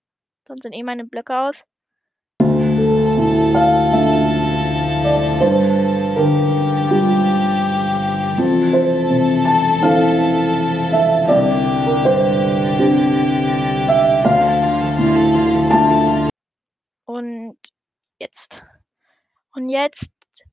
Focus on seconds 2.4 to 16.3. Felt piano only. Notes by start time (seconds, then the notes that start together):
2.40 D2
2.78 A4
3.17 A2
3.54 F5
3.92 A3 D4 F4 E5
5.04 D5
5.41 G2 C5
6.16 D3 A#4
6.90 G3 F4 G4
8.38 F2
8.73 C5
9.09 C3
9.45 A5
9.82 E3 C4 A4 F5
10.92 E5
11.28 C2 D5
11.86 A#4
12.04 G2 C5
12.78 C4 D4 G4
13.88 E5
14.25 D2 F5
14.98 A2
15.71 A3 D4 F4 A5